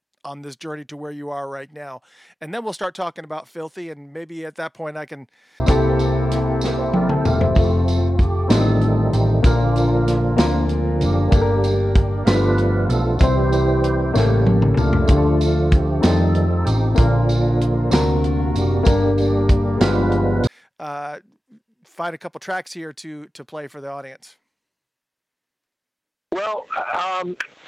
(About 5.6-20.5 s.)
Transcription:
Already playing: C3 A#3 C4 E4 G4 A#4 C5
5.66 C2 C3 C4 E4 G4 A4, kick, closed hi-hat, tambourine
5.99 closed hi-hat, tambourine
6.32 snare, closed hi-hat
6.61 snare, tambourine
6.78 C5 E5
6.93 A#4 D5 E5 G5, high tom
7.09 A4 C5 A5, mid tom
7.24 E1 A3 C4 F4 G4 A#4 E5 G5, mid tom, tambourine
7.41 E4 G4 C5 E5, floor tom
7.54 F1 A3 C4 F4, kick, closed hi-hat, tambourine
7.58 C3 F3 A3 A4
7.88 closed hi-hat, tambourine
8.19 G4, kick, closed hi-hat
8.48 A1 A2 D#3 G3 A3 C4 D#4 F4 A4, snare, closed hi-hat, tambourine
8.52 G4
8.59 A4
8.81 closed hi-hat
9.13 A1 G4, closed hi-hat, tambourine
9.43 A#1 A#2 D3 F3 A#3 D4 F4, kick, closed hi-hat, tambourine
9.47 D4 A#4
9.76 closed hi-hat, tambourine
10.07 snare, closed hi-hat
10.36 D2 A#3 C4 F4 A#4, snare, closed hi-hat, tambourine
10.44 D4
10.69 closed hi-hat
11.01 F#1 A#3 D4 G4, closed hi-hat, tambourine
11.31 G1 G2 D3 G3 A#3 D4 G4 A4, kick, closed hi-hat, tambourine
11.42 A#4
11.64 closed hi-hat, tambourine
11.95 kick, closed hi-hat
12.25 G1 G2 F3 A3 B3 D4 F4 G4 B4, snare, closed hi-hat, tambourine
12.29 A4
12.58 closed hi-hat
12.89 B1 A4, closed hi-hat, tambourine
13.14 F#4
13.19 C2 C3 E3 G3 C4 E4 G4 C5, kick, closed hi-hat, tambourine
13.23 C5
13.52 closed hi-hat, tambourine
13.84 closed hi-hat
14.13 A1 A2 C#3 G3 A#3 C#4 G4 A4, snare, tambourine
14.46 high tom
14.62 mid tom
14.77 C#2 A3 D4 F4, mid tom, tambourine
14.93 floor tom
15.06 D2 D3 A3 D4 F4, kick, closed hi-hat, tambourine
15.10 D3 F3 A3 G4
15.17 A4
15.41 closed hi-hat, tambourine
15.71 G4, kick, closed hi-hat
16.00 F2 C4 D#4 F4 A4, snare, closed hi-hat, tambourine
16.05 D#3 G3 A3 C4 D#4
16.35 closed hi-hat
16.65 A1 G4, closed hi-hat, tambourine
16.90 E4
16.95 A#1 A#2 A#3 D4 F4 A#4, kick, closed hi-hat, tambourine
16.99 D3 F3 A#3 D4
17.29 closed hi-hat, tambourine
17.61 closed hi-hat
17.90 D2 C3 D3 C4 D4 F#4, snare, closed hi-hat, tambourine
17.94 A#3 F#4 A#4
18.24 closed hi-hat
18.55 F#1 A#3 D4 G4, closed hi-hat, tambourine
18.83 G1 G2 A#3 D4 G4 A#4, kick, closed hi-hat, tambourine
18.87 D3 G3 A#3
19.18 closed hi-hat, tambourine
19.49 kick, closed hi-hat
19.76 G2 G#3 B3 F4
19.81 G1 F3 G#3 B3 D4 F4 G4 B4, snare, closed hi-hat, tambourine
20.12 closed hi-hat
20.43 B1, closed hi-hat, tambourine

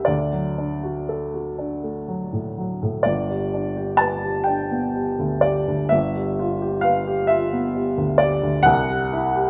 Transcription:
Already playing: C#2 G3 E4 G4 A#4 E5 F#5
0.05 D2 D5
0.33 F#3
0.58 D4
0.83 F#4
1.09 A4
1.34 F#4
1.58 D4
1.83 A3
2.08 F#3
2.33 A2
2.58 F#3
2.83 A2
3.03 G1 D5
3.30 G3
3.54 D4
3.77 G4
3.97 B4 A5
4.24 G4
4.44 D4 G5
4.71 B3
4.95 G3
5.19 D2
5.41 G3 D5
5.68 D2
5.89 G1 E5
6.15 G3
6.39 F4
6.62 G4
6.81 B4 F5
7.07 G4
7.27 F4 E5
7.53 B3
7.75 G3
7.98 D2
8.18 G3 D5
8.43 D2
8.63 C2 F#5
8.89 G3
9.13 E4
9.36 G4

